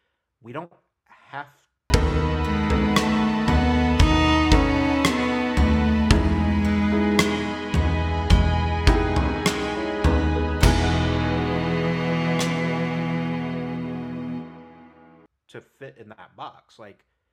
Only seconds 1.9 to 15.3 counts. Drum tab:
CC |----------------|----------------|x---------------|
SD |----r-------r---|----r-------r---|------r---------|
FT |o--o--o-o-----o-|o-----o-o--o--o-|----------------|
BD |o-------o-o-----|o-------o-o-----|o---------------|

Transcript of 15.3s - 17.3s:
to fit in that box. Like,